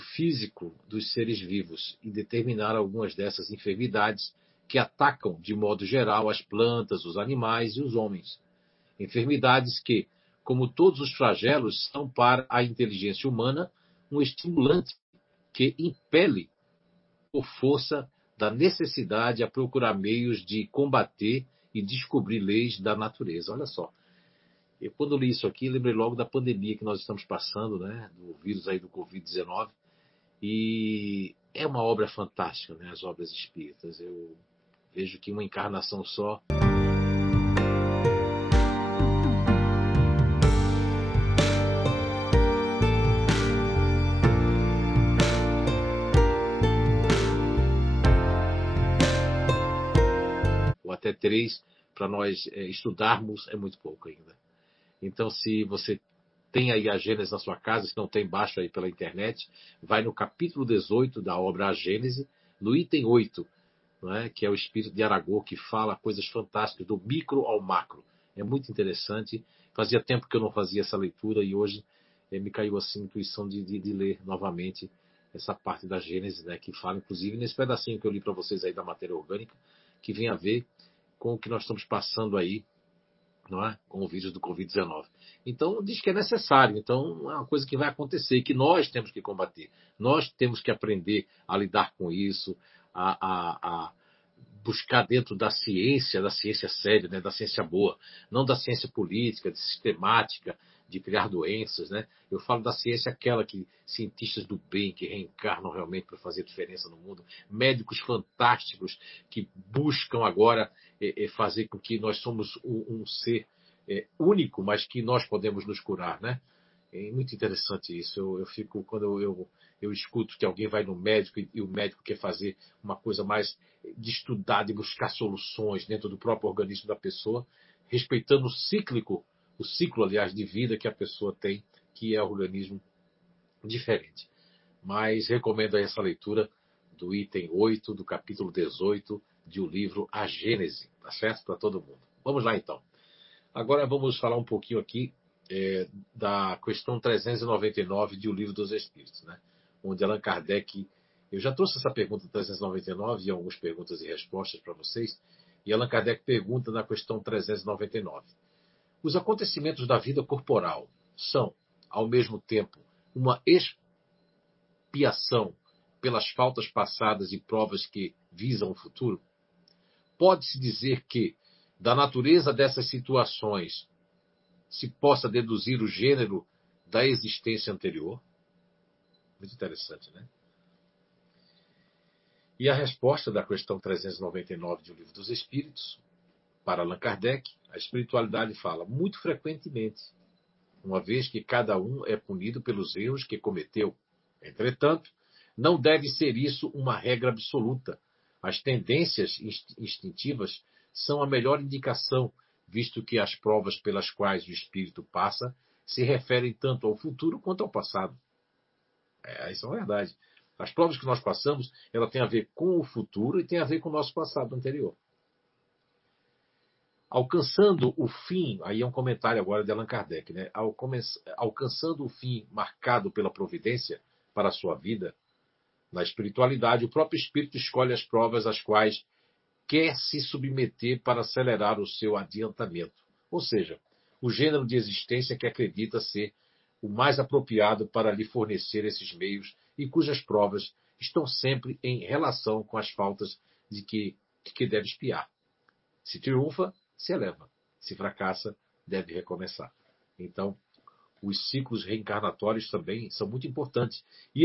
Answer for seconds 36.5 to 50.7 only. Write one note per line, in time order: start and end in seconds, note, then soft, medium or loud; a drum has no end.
36.50 36.61 G3 medium
36.50 36.64 A3 medium
36.50 36.62 C4 medium
36.50 36.64 C4 medium
36.50 36.63 D#4 medium
36.50 36.62 F4 medium
36.50 36.63 F4 medium
36.50 40.39 G4 medium
36.50 36.62 A4 medium
36.50 37.56 D5 loud
36.50 38.48 D6 medium
36.61 37.29 G1 loud
36.61 37.57 G2 medium
36.61 38.01 G2 medium
36.61 38.52 D3 medium
36.61 38.01 D3 medium
36.61 37.52 G3 medium
36.61 37.56 G3 medium
36.61 37.52 A#3 medium
36.61 37.57 A#3 medium
36.61 37.52 D4 medium
36.61 37.57 D4 medium
36.61 37.53 G4 medium
36.61 37.58 A#4 medium
36.61 40.39 D5 medium
36.61 40.39 A#5 medium
36.61 floor tom medium
37.33 38.96 G1 medium
37.33 floor tom medium
37.56 38.47 G3 medium
37.56 38.04 G3 medium
37.56 38.47 A#3 medium
37.56 38.04 A#3 soft
37.56 38.47 D4 medium
37.56 38.04 D4 medium
37.56 38.47 F4 medium
37.56 38.03 A#4 medium
37.56 38.01 C5 medium
37.56 cross-stick loud
38.04 38.51 G3 soft
38.04 38.51 A#3 soft
38.04 38.52 D4 soft
38.04 38.52 A#4 soft
38.04 38.96 A#4 medium
38.04 floor tom medium
38.51 39.47 G2 medium
38.51 40.42 D3 medium
38.51 39.42 G3 medium
38.51 39.47 G3 medium
38.51 39.42 A#3 medium
38.51 39.48 A#3 medium
38.51 39.43 D4 medium
38.51 39.48 D4 medium
38.51 39.43 G4 medium
38.51 39.49 A#4 medium
38.51 40.41 C6 medium
38.51 kick medium
38.51 snare medium
38.99 39.44 G1 medium
38.99 high tom medium
39.23 high tom medium
39.46 39.92 G1 medium
39.46 40.37 G3 medium
39.46 39.95 G3 medium
39.46 40.37 A#3 medium
39.46 39.95 A#3 medium
39.46 40.38 D4 medium
39.46 39.95 D4 medium
39.46 40.38 F4 medium
39.46 39.94 A#4 medium
39.46 mid tom medium
39.95 40.39 D2 medium
39.95 40.42 G3 soft
39.95 40.42 A#3 soft
39.95 40.42 D4 soft
39.95 40.43 A#4 soft
39.95 floor tom medium
40.19 floor tom medium
40.41 41.10 G1 loud
40.41 41.81 G2 medium
40.41 41.36 G2 medium
40.41 41.81 D3 medium
40.41 41.37 D3 medium
40.41 41.37 G3 medium
40.41 41.32 A#3 medium
40.41 48.01 A#3 medium
40.41 41.38 A#3 medium
40.41 41.33 D4 medium
40.41 41.38 D4 medium
40.41 41.33 G4 medium
40.41 41.33 A4 medium
40.41 41.38 A4 medium
40.41 44.20 G5 medium
40.41 50.74 A5 medium
40.41 48.00 D6 medium
40.41 kick loud
40.41 floor tom medium
40.41 crash medium
41.14 42.77 G1 medium
41.14 floor tom medium
41.37 41.85 G2 medium
41.37 41.85 D3 medium
41.37 41.85 G3 medium
41.37 42.28 A#3 medium
41.37 41.85 A#3 medium
41.37 42.28 D4 medium
41.37 41.85 D4 medium
41.37 42.28 G4 medium
41.37 42.29 A4 medium
41.37 41.84 A4 medium
41.37 41.85 D5 loud
41.37 snare loud
41.85 42.31 G3 soft
41.85 42.32 A#3 soft
41.85 42.32 D4 soft
41.85 42.33 A4 soft
41.85 42.33 C5 medium
41.85 floor tom medium
42.31 43.27 G3 medium
42.31 43.23 A#3 medium
42.31 43.28 A#3 medium
42.31 43.23 D4 medium
42.31 43.28 D4 medium
42.31 43.23 G4 medium
42.31 42.82 A#4 medium
42.31 kick medium
42.31 floor tom medium
42.81 43.72 A1 medium
42.81 43.30 A4 medium
43.05 floor tom medium
43.27 43.76 G2 medium
43.27 43.76 D3 medium
43.27 43.76 G3 medium
43.27 44.18 A#3 medium
43.27 43.76 A#3 medium
43.27 44.18 D4 medium
43.27 43.75 D4 medium
43.27 44.18 G4 medium
43.27 43.96 G4 medium
43.27 43.74 A4 medium
43.27 44.19 A#4 medium
43.27 snare medium
43.75 44.20 F1 medium
43.75 44.24 G3 soft
43.75 44.23 A#3 soft
43.75 44.23 D4 soft
43.75 44.23 A4 soft
44.23 44.91 A#1 loud
44.23 45.18 A#2 medium
44.23 45.62 A#2 medium
44.23 45.18 D3 medium
44.23 45.62 F3 medium
44.23 45.19 F3 medium
44.23 45.14 A#3 medium
44.23 45.18 A#3 medium
44.23 45.14 D4 medium
44.23 45.19 D4 medium
44.23 45.14 F4 medium
44.23 45.14 A4 medium
44.23 45.20 A4 medium
44.23 50.74 F5 medium
44.23 floor tom loud
44.95 46.58 A#1 medium
44.95 floor tom medium
45.17 45.66 A#2 medium
45.17 45.67 D3 medium
45.17 45.67 F3 medium
45.17 46.08 A#3 medium
45.17 45.66 A#3 medium
45.17 46.09 D4 medium
45.17 45.66 D4 medium
45.17 46.09 F4 medium
45.17 46.09 A4 medium
45.17 45.65 A4 medium
45.17 45.67 D5 medium
45.17 snare loud
45.66 46.13 F3 soft
45.66 46.14 A#3 soft
45.66 46.14 D4 soft
45.66 46.14 A4 medium
45.66 46.11 C5 loud
45.66 floor tom medium
46.12 47.10 F3 medium
46.12 47.03 A#3 medium
46.12 47.09 A#3 medium
46.12 47.04 D4 medium
46.12 47.09 D4 medium
46.12 47.04 F4 medium
46.12 47.05 G4 medium
46.12 kick medium
46.12 floor tom medium
46.17 46.60 A#4 loud
46.61 47.53 A1 medium
46.61 47.00 A4 medium
46.86 floor tom medium
47.04 47.10 A4 medium
47.08 47.57 D3 medium
47.08 47.57 F3 medium
47.08 47.99 A#3 medium
47.08 47.57 A#3 medium
47.08 47.99 D4 medium
47.08 47.56 D4 medium
47.08 48.00 F4 medium
47.08 47.78 G4 medium
47.08 48.00 A4 medium
47.08 47.56 A4 medium
47.08 snare medium
47.57 48.01 C2 medium
47.57 48.04 F3 soft
47.57 48.05 A#3 soft
47.57 48.05 D4 soft
47.57 48.04 A4 soft
48.04 48.72 F1 medium
48.04 49.43 C3 medium
48.04 48.99 F3 medium
48.04 48.95 C4 medium
48.04 48.99 C4 medium
48.04 48.95 D#4 medium
48.04 48.99 D#4 medium
48.04 48.95 F4 medium
48.04 48.95 A4 medium
48.04 49.01 A4 medium
48.04 50.74 C5 medium
48.04 kick loud
48.04 floor tom medium
48.76 50.39 F1 medium
48.76 floor tom medium
48.99 49.47 F3 medium
48.99 49.90 C4 medium
48.99 49.48 C4 medium
48.99 49.90 D#4 medium
48.99 49.47 D#4 medium
48.99 49.91 F4 medium
48.99 49.47 A4 medium
48.99 49.91 C5 medium
48.99 49.46 D5 loud
48.99 snare loud
49.48 49.94 C4 soft
49.48 49.95 D#4 soft
49.48 49.95 A4 soft
49.48 49.92 C5 medium
49.48 floor tom medium
49.94 50.74 F3 medium
49.94 50.74 C4 medium
49.94 50.74 D#4 medium
49.94 50.74 F4 medium
49.94 50.44 A#4 medium
49.94 50.74 C5 medium
49.94 kick medium
49.94 floor tom medium
50.43 50.74 G1 medium
50.43 50.74 A4 medium
50.67 floor tom medium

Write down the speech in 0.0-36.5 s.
físico dos seres vivos e determinar algumas dessas enfermidades que atacam de modo geral as plantas, os animais e os homens. Enfermidades que, como todos os flagelos, são para a inteligência humana um estimulante que impele, por força da necessidade, a procurar meios de combater e descobrir leis da natureza. Olha só. Eu, quando li isso aqui, lembrei logo da pandemia que nós estamos passando, né, do vírus aí do Covid-19. E é uma obra fantástica, né, as obras espíritas. Eu Vejo que uma encarnação só,